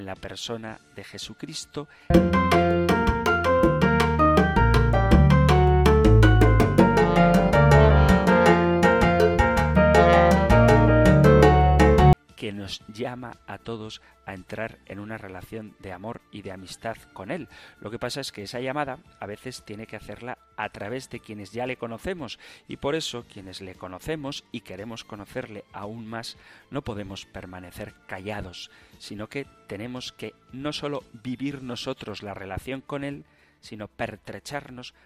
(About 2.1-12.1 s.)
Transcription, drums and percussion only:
2.14 high bongo soft
2.14 low bongo medium
2.14 high conga medium
2.14 high timbale medium
2.14 low timbale medium
2.33 high conga medium
2.33 high timbale medium
2.52 high bongo medium
2.52 high conga soft
2.52 high timbale medium
2.70 high bongo soft
2.70 high conga soft
2.89 high bongo medium
2.89 high conga medium
2.89 high timbale medium
3.07 high bongo soft
3.07 high conga soft
3.07 high timbale medium
3.26 high bongo medium
3.26 high conga soft
3.44 high bongo soft
3.44 high conga soft
3.44 high timbale medium
3.63 high bongo soft
3.63 low bongo medium
3.63 high conga soft
3.82 high conga medium
3.82 high timbale medium
4.00 high bongo medium
4.00 high timbale medium
4.19 high bongo soft
4.19 high conga soft
4.37 high bongo medium
4.37 high conga loud
4.37 high timbale medium
4.56 high bongo soft
4.56 high conga soft
4.74 high bongo medium
4.74 high conga soft
4.74 low conga medium
4.74 high timbale medium
4.93 high bongo soft
4.93 high conga soft
5.11 high bongo soft
5.11 low bongo medium
5.11 high conga medium
5.11 high timbale medium
5.11 low timbale medium
5.30 high conga medium
5.30 high timbale medium
5.49 high bongo medium
5.49 high conga soft
5.49 high timbale medium
5.67 high bongo soft
5.67 high conga soft
5.85 high bongo medium
5.85 high conga medium
5.85 high timbale medium
6.04 high bongo soft
6.04 high conga soft
6.04 high timbale medium
6.23 high bongo medium
6.23 high conga soft
6.23 high timbale medium
6.41 high bongo loud
6.41 high conga soft
6.41 high timbale medium
6.60 high bongo medium
6.60 high conga soft
6.60 low timbale medium
6.78 low bongo loud
6.78 high conga medium
6.78 low timbale loud
6.97 cowbell loud
6.97 high conga soft
6.97 low agogo medium
7.16 high conga soft
7.16 low agogo medium
7.34 cowbell medium
7.34 high conga loud
7.53 cowbell medium
7.53 high conga soft
7.53 low agogo medium
7.71 cowbell loud
7.71 high conga soft
7.71 low conga medium
7.71 low agogo loud
7.90 high conga soft
8.08 cowbell medium
8.08 high conga medium
8.08 low agogo medium
8.27 cowbell medium
8.27 high conga medium
8.46 cowbell loud
8.46 high conga soft
8.46 low agogo loud
8.64 high conga soft
8.83 cowbell medium
8.83 high conga medium
8.83 low agogo loud
9.01 cowbell medium
9.01 high conga soft
9.01 low agogo medium
9.20 cowbell loud
9.20 high conga soft
9.38 high conga soft
9.38 low agogo loud
9.57 cowbell medium
9.57 high conga soft
9.57 low agogo medium
9.75 high conga medium
9.95 cowbell loud
9.95 low agogo loud
10.13 high conga soft
10.13 low agogo medium
10.31 cowbell medium
10.31 high conga loud
10.50 cowbell medium
10.50 high conga soft
10.50 low agogo medium
10.68 cowbell loud
10.68 high conga soft
10.68 low conga medium
10.68 low agogo loud
10.87 high conga soft
11.05 cowbell medium
11.05 high conga medium
11.05 low timbale medium
11.05 low agogo medium
11.24 cowbell medium
11.24 high conga medium
11.42 cowbell loud
11.42 high timbale medium
11.42 low agogo loud
11.60 high conga soft
11.79 cowbell medium
11.79 high conga medium
11.79 high timbale loud
11.79 low agogo loud
11.97 cowbell medium
11.97 high conga soft
11.97 low agogo medium

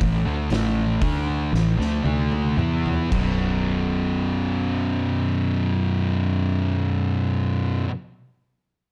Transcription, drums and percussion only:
0.01 kick loud
0.01 open hi-hat medium
0.50 snare loud
0.50 open hi-hat medium
1.02 kick loud
1.02 open hi-hat medium
1.55 snare medium
1.81 snare medium
2.06 high tom medium
2.32 high tom medium
2.59 mid tom medium
2.86 mid tom medium
3.12 kick loud
3.12 crash medium

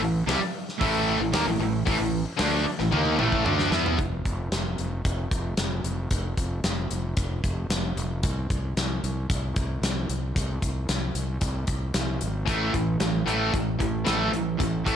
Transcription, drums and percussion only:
0.29 snare loud
0.29 open hi-hat medium
0.69 snare soft
0.81 kick loud
0.81 open hi-hat medium
1.33 snare loud
1.33 open hi-hat medium
1.87 kick loud
1.87 open hi-hat medium
2.39 snare loud
2.39 open hi-hat medium
2.79 snare soft
2.92 high tom medium
3.05 high tom medium
3.19 mid tom medium
3.32 kick medium
3.46 mid tom medium
3.59 snare medium
3.72 snare medium
3.86 floor tom medium
3.99 kick loud
3.99 closed hi-hat medium
4.25 kick medium
4.25 closed hi-hat soft
4.52 snare medium
4.52 closed hi-hat medium
4.78 closed hi-hat medium
5.05 kick loud
5.05 closed hi-hat medium
5.31 kick medium
5.31 closed hi-hat medium
5.57 snare loud
5.57 closed hi-hat medium
5.84 closed hi-hat medium
6.11 kick loud
6.11 closed hi-hat medium
6.37 kick medium
6.37 closed hi-hat medium
6.64 snare loud
6.64 closed hi-hat medium
6.91 closed hi-hat medium
7.17 kick loud
7.17 closed hi-hat medium
7.44 kick medium
7.44 closed hi-hat medium
7.70 snare loud
7.70 closed hi-hat medium
7.97 closed hi-hat medium
8.23 kick loud
8.23 closed hi-hat medium
8.50 kick medium
8.50 closed hi-hat medium
8.77 snare loud
8.77 closed hi-hat medium
9.04 closed hi-hat medium
9.30 kick loud
9.30 closed hi-hat medium
9.56 kick medium
9.56 closed hi-hat medium
9.83 snare loud
9.83 closed hi-hat medium
10.09 closed hi-hat medium
10.36 kick loud
10.36 closed hi-hat medium
10.62 kick medium
10.62 closed hi-hat medium
10.89 snare loud
10.89 closed hi-hat medium
11.15 closed hi-hat medium
11.41 kick loud
11.41 closed hi-hat medium
11.67 kick medium
11.67 closed hi-hat medium
11.94 snare loud
11.94 closed hi-hat medium
12.21 closed hi-hat medium
12.48 kick loud
12.48 closed hi-hat medium
12.74 kick medium
12.74 closed hi-hat medium
13.00 snare loud
13.00 closed hi-hat medium
13.28 closed hi-hat medium
13.54 kick loud
13.54 closed hi-hat medium
13.80 kick medium
13.80 closed hi-hat medium
14.06 snare loud
14.06 closed hi-hat medium
14.33 closed hi-hat medium
14.60 kick medium
14.60 closed hi-hat medium
14.86 kick medium
14.86 closed hi-hat medium

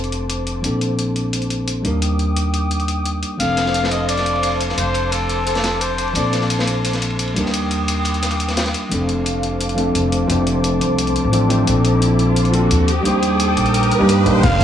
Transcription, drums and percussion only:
0.04 closed hi-hat soft
0.12 closed hi-hat medium
0.30 closed hi-hat medium
0.47 closed hi-hat medium
0.64 closed hi-hat medium
0.81 closed hi-hat medium
0.99 closed hi-hat medium
1.16 closed hi-hat medium
1.33 closed hi-hat medium
1.42 closed hi-hat soft
1.50 closed hi-hat medium
1.68 closed hi-hat medium
1.85 closed hi-hat medium
2.02 closed hi-hat medium
2.19 closed hi-hat medium
2.37 closed hi-hat medium
2.54 closed hi-hat medium
2.71 closed hi-hat medium
2.80 closed hi-hat soft
2.88 closed hi-hat medium
3.06 closed hi-hat medium
3.23 closed hi-hat medium
3.40 closed hi-hat medium
3.40 ride medium
3.57 snare soft
3.57 closed hi-hat medium
3.57 ride medium
3.66 snare soft
3.74 closed hi-hat medium
3.74 ride medium
3.84 snare soft
3.91 closed hi-hat medium
3.91 ride medium
4.09 closed hi-hat medium
4.09 ride medium
4.18 snare soft
4.18 closed hi-hat soft
4.26 closed hi-hat medium
4.26 ride medium
4.35 ride soft
4.43 closed hi-hat medium
4.43 ride medium
4.52 ride soft
4.61 closed hi-hat medium
4.61 ride medium
4.69 snare soft
4.78 closed hi-hat medium
4.78 ride medium
4.94 closed hi-hat medium
4.94 ride medium
5.12 closed hi-hat medium
5.12 ride medium
5.29 closed hi-hat medium
5.29 ride medium
5.47 closed hi-hat medium
5.47 ride medium
5.55 snare medium
5.55 closed hi-hat soft
5.64 snare medium
5.64 closed hi-hat medium
5.64 ride medium
5.72 ride soft
5.81 closed hi-hat medium
5.81 ride medium
5.98 closed hi-hat medium
5.98 ride medium
6.08 ride soft
6.15 closed hi-hat medium
6.15 ride medium
6.33 snare soft
6.33 closed hi-hat medium
6.33 ride medium
6.41 snare soft
6.50 closed hi-hat medium
6.50 ride medium
6.59 snare medium
6.67 closed hi-hat medium
6.67 ride medium
6.85 closed hi-hat medium
6.85 ride medium
6.93 snare soft
6.93 closed hi-hat soft
7.02 closed hi-hat medium
7.02 ride medium
7.10 ride soft
7.19 closed hi-hat medium
7.19 ride medium
7.28 ride soft
7.36 closed hi-hat medium
7.36 ride medium
7.46 snare soft
7.54 closed hi-hat medium
7.54 ride medium
7.71 closed hi-hat medium
7.71 ride medium
7.88 closed hi-hat medium
7.88 ride medium
8.05 closed hi-hat medium
8.05 ride medium
8.14 closed hi-hat soft
8.23 snare soft
8.23 closed hi-hat medium
8.23 ride medium
8.30 closed hi-hat soft
8.30 ride medium
8.40 closed hi-hat medium
8.48 snare soft
8.48 closed hi-hat soft
8.48 ride medium
8.57 snare medium
8.57 closed hi-hat medium
8.57 ride medium
8.66 snare soft
8.66 closed hi-hat soft
8.74 closed hi-hat medium
8.74 ride medium
8.92 closed hi-hat loud
9.09 closed hi-hat medium
9.26 closed hi-hat medium
9.43 closed hi-hat medium
9.61 closed hi-hat medium
9.69 closed hi-hat soft
9.78 closed hi-hat medium
9.95 closed hi-hat medium
10.12 closed hi-hat medium
10.30 closed hi-hat medium
10.47 closed hi-hat medium
10.64 closed hi-hat medium
10.81 closed hi-hat medium
10.98 closed hi-hat medium
11.07 closed hi-hat soft
11.16 closed hi-hat medium
11.33 closed hi-hat medium
11.50 closed hi-hat medium
11.67 closed hi-hat medium
11.85 closed hi-hat medium
12.02 closed hi-hat medium
12.19 closed hi-hat medium
12.36 closed hi-hat medium
12.45 closed hi-hat soft
12.54 closed hi-hat medium
12.71 closed hi-hat medium
12.88 closed hi-hat medium
13.05 closed hi-hat medium
13.23 closed hi-hat medium
13.40 closed hi-hat medium
13.57 closed hi-hat medium
13.66 closed hi-hat soft
13.74 closed hi-hat medium
13.83 closed hi-hat soft
13.92 closed hi-hat medium
14.09 closed hi-hat medium
14.26 closed hi-hat medium
14.43 kick loud
14.43 closed hi-hat loud
14.43 ride medium
14.43 crash loud
14.60 ride medium

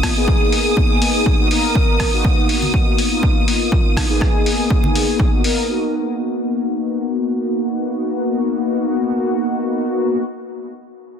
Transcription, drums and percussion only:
0.03 kick medium
0.03 cross-stick medium
0.03 open hi-hat loud
0.28 kick loud
0.52 open hi-hat medium
0.77 kick loud
1.02 open hi-hat loud
1.26 kick loud
1.51 open hi-hat medium
1.75 kick loud
2.00 kick medium
2.00 cross-stick medium
2.00 open hi-hat medium
2.25 kick loud
2.49 open hi-hat medium
2.62 high conga medium
2.74 kick loud
2.98 open hi-hat medium
3.23 kick loud
3.48 open hi-hat medium
3.72 kick loud
3.97 kick medium
3.97 cross-stick medium
3.97 open hi-hat medium
4.21 kick loud
4.21 cross-stick medium
4.46 open hi-hat medium
4.70 kick loud
4.84 high conga medium
4.95 open hi-hat medium
5.20 kick loud
5.44 open hi-hat medium

